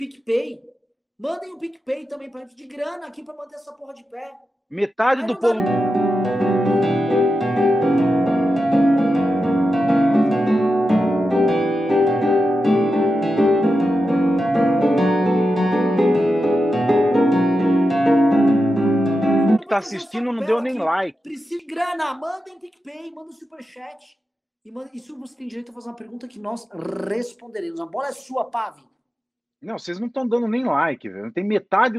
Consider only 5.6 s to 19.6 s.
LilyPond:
\new Staff \with { instrumentName = "Nylon-string guitar" } { \time 4/4 \key fis \phrygian \tempo 4 = 103 << { <g d' fis'>8 <g d' fis'>8 r16 <g d' fis'>8 <b d' g'>8. <b d' g'>8 r16 <b d' g'>8 <e ais cis'>16~ | <e ais cis'>8 <e ais cis'>8 r16 <e ais cis'>8 <e ais cis'>8. <e ais cis'>8. <e ais cis'>8 <a d' fis'>16~ | <a d' fis'>16 <a d' fis'>8. <a d' fis'>8. <b d' g'>4 <b d' g'>8 <b d' g'>8. | <a d' g'>8 <a d' g'>8. <a d' g'>8 <e ais cis'>8. <e ais cis'>8 r16 <e ais cis'>8 <b d' a'>16~ |
<b d' a'>8 <b d' a'>8. <b d' a'>8 <b d' gis'>8. <b d' gis'>8 r16 <b d' gis'>8 <cis' e' ais'>16~ | <cis' e' ais'>8 <cis' e' ais'>8 r16 <cis' e' ais'>8 <g cis' e'>8. <g cis' e'>8. <g cis' e'>8 <a b fis'>16 | } \\ { b,4 b,4 e4 b,4 | fis,4 cis4 fis,4 cis4 | b,4 fis,4 e4 b,4 | e4 e4 fis,4 cis4 |
fis4 fis4 e4 b,4 | fis4 cis4 a,4 e4 | } >> }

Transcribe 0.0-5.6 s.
PicPay. Mandem o PicPay também para de grana aqui para manter essa porra de pé. Metade do povo